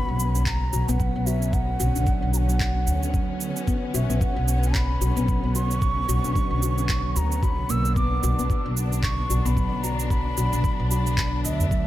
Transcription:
0.00 11.86 D3 medium
0.00 11.86 B3 medium
0.00 7.92 C#4 medium
0.00 0.49 B5 loud
0.00 impact medium
0.08 0.69 B1 medium
0.20 cabasa medium
0.35 cabasa soft
0.46 0.91 A#5 loud
0.46 kick loud
0.46 clap medium
0.46 cabasa soft
0.73 0.85 B1 medium
0.73 0.88 F#4 medium
0.73 cabasa medium
0.89 1.09 B1 loud
0.89 0.99 B3 loud
0.89 1.28 F#5 medium
0.89 cabasa soft
1.00 1.14 F#3 medium
1.00 kick loud
1.00 cabasa soft
1.16 1.76 B1 medium
1.16 1.26 B3 medium
1.27 1.79 F#4 medium
1.27 1.55 E5 medium
1.27 cabasa medium
1.42 cabasa soft
1.53 2.33 F#5 loud
1.53 kick loud
1.53 cabasa soft
1.80 1.92 B1 medium
1.80 1.95 F#4 loud
1.80 cabasa medium
1.95 2.04 B1 medium
1.95 2.06 D4 medium
1.95 cabasa soft
2.07 2.33 F#3 medium
2.07 kick loud
2.07 cabasa soft
2.22 2.83 B1 medium
2.33 2.48 F#4 medium
2.33 2.39 A#5 medium
2.33 cabasa medium
2.38 3.37 F#5 medium
2.49 2.55 F#3 medium
2.49 cabasa soft
2.60 kick loud
2.60 clap medium
2.60 cabasa soft
2.87 3.51 D2 medium
2.87 cabasa medium
3.03 cabasa soft
3.14 3.23 F#3 medium
3.14 kick loud
3.14 cabasa soft
3.41 cabasa medium
3.56 cabasa soft
3.67 3.82 B3 loud
3.67 kick loud
3.67 cabasa soft
3.94 4.07 B1 loud
3.94 4.09 F#4 loud
3.94 4.23 E5 medium
3.94 cabasa medium
4.09 4.19 B1 medium
4.09 4.20 B3 loud
4.09 cabasa soft
4.21 4.36 F#4 medium
4.21 4.77 F#5 medium
4.21 kick loud
4.21 cabasa soft
4.36 4.97 B1 medium
4.48 cabasa medium
4.63 cabasa soft
4.75 5.55 B5 medium
4.75 kick loud
4.75 clap medium
4.75 cabasa soft
5.01 5.13 B1 medium
5.01 5.16 F#4 loud
5.01 cabasa medium
5.16 5.37 B1 loud
5.16 5.27 B3 loud
5.16 cabasa medium
5.28 5.42 F#3 medium
5.28 kick loud
5.28 cabasa soft
5.43 6.04 B1 medium
5.43 5.55 B3 medium
5.55 6.08 F#4 medium
5.55 7.18 C#6 loud
5.55 cabasa medium
5.71 cabasa soft
5.82 kick loud
5.82 cabasa soft
6.09 6.21 B1 medium
6.09 6.24 F#4 loud
6.09 cabasa medium
6.24 6.35 D4 medium
6.24 cabasa soft
6.36 6.61 F#3 medium
6.36 kick loud
6.36 cabasa soft
6.51 7.12 B1 medium
6.63 6.77 F#4 medium
6.63 cabasa medium
6.78 6.85 F#3 medium
6.78 cabasa soft
6.89 kick loud
6.89 clap medium
6.89 cabasa soft
7.16 7.42 D2 medium
7.16 7.30 F#4 medium
7.16 7.44 A#5 loud
7.16 cabasa medium
7.32 cabasa soft
7.43 7.59 D2 medium
7.43 7.57 F#4 medium
7.43 7.72 B5 loud
7.43 kick loud
7.43 cabasa soft
7.59 7.67 B1 medium
7.70 8.19 B1 medium
7.70 7.84 A#3 medium
7.70 7.96 E6 loud
7.70 cabasa medium
7.85 cabasa soft
7.96 8.11 B3 loud
7.96 11.86 D4 medium
7.96 8.72 D6 loud
7.96 kick loud
7.96 cabasa soft
8.23 8.35 B1 medium
8.23 8.38 F#4 medium
8.23 cabasa medium
8.39 8.47 B1 medium
8.39 8.49 B3 loud
8.39 cabasa soft
8.50 8.65 F#4 medium
8.50 kick loud
8.50 cabasa soft
8.66 9.26 B1 medium
8.77 cabasa medium
8.93 cabasa soft
9.03 9.47 C#6 loud
9.03 kick loud
9.03 clap medium
9.03 cabasa soft
9.30 9.42 B1 medium
9.30 9.45 F#4 loud
9.30 cabasa medium
9.45 9.66 B1 loud
9.45 9.56 B3 loud
9.45 9.85 B5 loud
9.45 cabasa soft
9.57 9.71 F#3 medium
9.57 kick loud
9.57 cabasa soft
9.72 10.33 B1 medium
9.72 9.83 B3 medium
9.84 10.36 F#4 medium
9.84 10.11 A#5 loud
9.84 cabasa medium
9.99 cabasa soft
10.10 10.90 B5 loud
10.10 kick loud
10.10 cabasa soft
10.37 10.49 B1 medium
10.37 10.52 F#4 loud
10.37 cabasa medium
10.53 10.62 B1 medium
10.53 10.63 D4 medium
10.53 cabasa soft
10.64 10.90 F#3 medium
10.64 kick loud
10.64 cabasa soft
10.79 11.40 B1 medium
10.91 11.05 F#4 medium
10.91 11.41 B5 loud
10.91 cabasa medium
11.07 11.13 F#3 medium
11.07 cabasa soft
11.18 kick loud
11.18 clap medium
11.18 cabasa soft
11.44 11.86 D2 medium
11.44 11.86 E5 loud
11.44 cabasa medium
11.60 udu medium
11.60 cabasa soft
11.71 11.80 F#3 loud
11.71 kick loud
11.71 cabasa soft

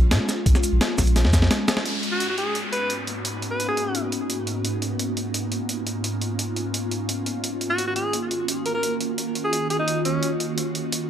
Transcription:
0.00 0.13 A#1 medium
0.00 1.82 G#3 medium
0.00 1.82 C#4 medium
0.00 1.82 F4 medium
0.11 0.19 A#2 medium
0.11 snare loud
0.11 closed hi-hat loud
0.29 snare soft
0.29 closed hi-hat medium
0.29 shaker medium
0.46 0.54 A#1 loud
0.46 kick loud
0.46 closed hi-hat loud
0.55 snare medium
0.55 shaker soft
0.64 closed hi-hat medium
0.64 shaker medium
0.72 0.80 A#1 medium
0.81 snare loud
0.81 closed hi-hat medium
0.98 1.26 A#1 loud
0.98 kick medium
0.98 snare medium
0.98 open hi-hat medium
0.98 shaker medium
1.07 closed hi-hat soft
1.07 shaker soft
1.16 snare medium
1.16 closed hi-hat loud
1.25 1.49 F2 medium
1.25 snare medium
1.33 kick loud
1.33 snare medium
1.33 closed hi-hat medium
1.33 shaker medium
1.42 snare medium
1.51 snare medium
1.51 closed hi-hat loud
1.68 snare loud
1.68 closed hi-hat medium
1.68 shaker medium
1.77 snare medium
1.85 7.22 G#2 medium
1.85 11.09 A#3 medium
1.85 7.22 B3 medium
1.85 11.09 C#4 medium
1.85 7.22 D#4 medium
1.85 4.62 F#4 medium
1.85 closed hi-hat medium
1.85 downlifter medium
2.03 closed hi-hat medium
2.12 2.28 F#4 medium
2.20 closed hi-hat medium
2.29 2.36 F#4 medium
2.38 2.59 G#4 medium
2.38 closed hi-hat medium
2.55 closed hi-hat medium
2.73 2.94 B4 medium
2.73 closed hi-hat medium
2.90 closed hi-hat medium
3.07 closed hi-hat medium
3.25 closed hi-hat medium
3.42 closed hi-hat medium
3.51 3.67 B4 medium
3.60 closed hi-hat medium
3.69 4.04 G#4 medium
3.77 closed hi-hat medium
3.95 closed hi-hat medium
4.12 closed hi-hat medium
4.30 closed hi-hat medium
4.47 closed hi-hat medium
4.65 11.09 F4 medium
4.65 closed hi-hat medium
4.82 closed hi-hat medium
4.99 closed hi-hat medium
5.17 closed hi-hat medium
5.34 closed hi-hat medium
5.52 closed hi-hat medium
5.69 closed hi-hat medium
5.87 closed hi-hat medium
6.04 closed hi-hat medium
6.22 closed hi-hat medium
6.39 closed hi-hat medium
6.56 closed hi-hat medium
6.74 closed hi-hat medium
6.91 closed hi-hat medium
7.09 closed hi-hat medium
7.26 11.09 D#3 medium
7.26 11.09 F#4 medium
7.26 closed hi-hat medium
7.44 closed hi-hat medium
7.61 closed hi-hat medium
7.70 7.86 F#4 medium
7.78 closed hi-hat medium
7.87 7.94 F#4 medium
7.96 8.17 G#4 medium
7.96 closed hi-hat medium
8.13 closed hi-hat medium
8.31 closed hi-hat medium
8.48 closed hi-hat medium
8.66 8.73 A#4 medium
8.66 closed hi-hat medium
8.75 8.96 A#4 medium
8.83 closed hi-hat medium
9.01 closed hi-hat medium
9.18 closed hi-hat medium
9.35 closed hi-hat medium
9.45 9.65 G#4 medium
9.53 closed hi-hat medium
9.70 9.78 G#4 medium
9.70 closed hi-hat medium
9.79 10.00 D#4 medium
9.88 closed hi-hat medium
10.05 10.32 C#4 medium
10.05 closed hi-hat medium
10.23 closed hi-hat medium
10.40 closed hi-hat medium
10.58 closed hi-hat medium
10.75 closed hi-hat medium
10.92 closed hi-hat medium

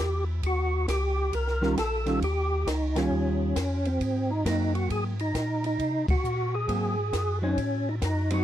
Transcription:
0.00 0.42 E2 medium
0.00 0.25 G4 medium
0.43 0.86 D#2 medium
0.43 0.87 F#4 loud
0.43 kick soft
0.43 ride medium
0.88 1.31 C#2 medium
0.88 1.35 G4 loud
0.88 kick soft
0.88 snare medium
0.88 hi-hat pedal medium
0.88 ride medium
1.32 1.76 C2 medium
1.32 1.75 A#4 medium
1.32 kick soft
1.32 ride medium
1.47 snare soft
1.61 1.76 D#3 medium
1.61 1.76 G3 medium
1.61 1.76 C#4 medium
1.61 1.76 F4 medium
1.61 snare soft
1.77 2.20 A#1 medium
1.77 2.20 A4 medium
1.77 kick soft
1.77 snare medium
1.77 hi-hat pedal medium
1.77 ride medium
2.06 2.20 D#3 medium
2.06 2.20 G3 medium
2.06 2.21 C#4 medium
2.06 2.21 F4 medium
2.06 snare soft
2.06 ride soft
2.21 2.65 D#2 medium
2.21 2.69 G4 loud
2.21 kick soft
2.21 ride medium
2.67 3.10 C#2 medium
2.67 2.97 D#4 medium
2.67 kick soft
2.67 snare medium
2.67 hi-hat pedal medium
2.67 ride medium
2.95 3.53 D#3 medium
2.95 3.53 G3 medium
2.95 3.53 C#4 medium
2.95 3.89 C#4 medium
2.95 3.53 F4 medium
2.95 snare medium
2.95 ride medium
3.10 3.54 D#2 medium
3.56 3.99 F2 medium
3.56 kick soft
3.56 snare medium
3.56 hi-hat pedal medium
3.56 ride medium
3.85 4.32 C4 loud
3.85 ride soft
4.00 4.44 G#2 medium
4.00 kick soft
4.00 ride medium
4.31 4.45 D#4 medium
4.45 4.88 F#2 medium
4.45 5.13 F#3 soft
4.45 5.13 A#3 medium
4.45 5.13 C4 medium
4.45 4.74 D#4 medium
4.45 kick soft
4.45 snare medium
4.45 hi-hat pedal medium
4.45 ride medium
4.75 4.89 F#4 medium
4.75 ride soft
4.90 5.33 G#2 medium
4.90 5.04 G#4 medium
4.90 kick soft
4.90 ride medium
5.19 5.65 D#4 medium
5.19 ride soft
5.34 5.78 A#2 medium
5.34 kick soft
5.34 snare medium
5.34 hi-hat pedal medium
5.34 ride medium
5.64 6.06 D#4 loud
5.64 ride soft
5.79 6.06 C3 medium
5.79 kick soft
5.79 ride medium
6.08 6.16 C3 soft
6.08 6.55 F#4 medium
6.08 kick medium
6.08 ride medium
6.24 6.67 A#2 medium
6.24 hi-hat pedal medium
6.55 7.39 G#4 medium
6.68 7.12 G#2 medium
6.68 6.94 F#3 medium
6.68 6.95 A#3 medium
6.68 6.95 C4 medium
6.68 kick soft
6.68 ride medium
7.13 7.56 F#2 medium
7.13 kick soft
7.13 snare medium
7.13 hi-hat pedal medium
7.13 ride medium
7.42 7.56 F#3 medium
7.42 7.57 C4 medium
7.42 7.89 C#4 medium
7.42 7.57 D#4 medium
7.57 8.01 A2 medium
7.57 kick soft
7.57 ride medium
7.89 7.95 D#4 medium
8.02 8.43 F#2 medium
8.02 8.31 D#4 medium
8.02 kick soft
8.02 snare medium
8.02 hi-hat pedal medium
8.02 ride medium
8.30 8.43 F#3 medium
8.30 8.43 C4 medium
8.30 8.43 D#4 medium
8.30 8.43 F#4 medium
8.30 ride medium

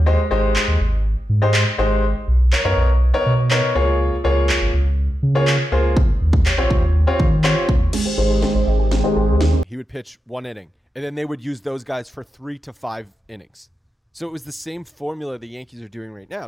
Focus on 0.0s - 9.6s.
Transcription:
0.00 0.17 D#2 medium
0.06 0.18 G#3 medium
0.06 0.18 D#4 medium
0.06 0.18 G4 medium
0.06 0.18 C5 loud
0.31 0.58 G#1 loud
0.31 0.78 G#3 medium
0.31 0.78 D#4 medium
0.31 0.78 G4 medium
0.31 0.78 C5 medium
0.56 clap loud
0.68 0.77 D#2 medium
0.80 1.16 G#1 loud
1.29 1.65 G#2 medium
1.42 1.59 G#3 medium
1.42 1.59 D#4 medium
1.42 1.59 G4 medium
1.42 1.60 C5 medium
1.54 clap loud
1.78 2.14 G#1 medium
1.78 2.03 G#3 medium
1.78 2.03 D#4 medium
1.78 2.03 G4 medium
1.78 2.03 C5 medium
2.28 2.54 B1 loud
2.52 2.58 A#4 medium
2.52 2.58 C#5 medium
2.52 clap loud
2.65 2.74 F#2 medium
2.65 2.88 B3 medium
2.65 2.88 D#4 medium
2.65 2.88 A#4 medium
2.65 2.88 C#5 loud
2.77 3.13 B1 loud
3.14 3.31 B3 medium
3.14 3.31 D#4 medium
3.14 3.31 A#4 medium
3.14 3.32 C#5 loud
3.26 3.62 B2 medium
3.51 3.74 B3 medium
3.51 3.74 D#4 medium
3.51 3.74 A#4 medium
3.51 3.74 C#5 medium
3.51 clap loud
3.75 4.11 C#2 medium
3.75 4.15 A#3 medium
3.75 4.15 F4 medium
3.75 4.15 G#4 medium
3.75 4.15 C#5 medium
4.24 4.51 C#2 loud
4.24 4.71 A#3 medium
4.24 4.71 F4 medium
4.24 4.71 G#4 medium
4.24 4.71 C#5 medium
4.49 clap loud
4.62 4.70 G#1 medium
4.74 5.09 C#2 loud
5.23 5.58 C#3 medium
5.35 5.53 A#3 medium
5.35 5.53 F4 medium
5.35 5.53 G#4 medium
5.35 5.53 C#5 loud
5.47 clap loud
5.72 6.08 C#2 medium
5.72 5.96 A#3 medium
5.72 5.97 F4 medium
5.72 5.97 G#4 medium
5.72 5.97 C5 medium
5.97 kick loud
6.21 6.48 D#2 loud
6.33 kick medium
6.46 6.52 G4 medium
6.46 6.52 C#5 medium
6.46 clap loud
6.58 6.67 A#1 medium
6.58 6.81 C4 medium
6.58 6.82 F4 medium
6.58 6.82 G4 medium
6.58 6.82 C#5 medium
6.70 7.06 D#2 loud
6.70 kick medium
7.07 7.25 C4 medium
7.07 7.25 F4 medium
7.07 7.25 G4 medium
7.07 7.25 C#5 loud
7.20 7.55 D#3 medium
7.20 kick medium
7.44 7.67 C4 medium
7.44 7.67 F4 medium
7.44 7.68 G4 medium
7.44 7.68 C#5 medium
7.44 clap loud
7.69 7.86 D#2 medium
7.69 kick medium
7.93 9.63 D#3 medium
7.93 9.63 G#3 medium
7.93 8.05 G#3 medium
7.93 9.63 C4 medium
7.93 9.63 G4 medium
7.93 snare soft
7.93 crash medium
8.05 8.11 G4 medium
8.05 8.12 C5 medium
8.18 8.45 G#1 loud
8.18 8.59 G#3 medium
8.18 8.59 D#4 medium
8.18 8.29 D#4 medium
8.18 8.59 G4 medium
8.18 8.59 C5 medium
8.30 8.42 G4 medium
8.42 8.54 G#4 medium
8.42 snare medium
8.55 8.64 G#1 medium
8.55 8.66 C5 medium
8.67 9.03 G#1 loud
8.67 8.78 D#5 medium
8.79 8.91 G5 medium
8.91 snare medium
9.04 9.33 G#3 medium
9.04 9.33 D#4 medium
9.04 9.33 G4 medium
9.04 9.15 C5 medium
9.04 9.33 C5 medium
9.16 9.30 G#1 medium
9.16 9.28 G#4 medium
9.28 9.55 D#2 medium
9.28 9.40 G4 medium
9.41 9.52 D#4 medium
9.41 snare medium
9.53 9.63 C4 medium

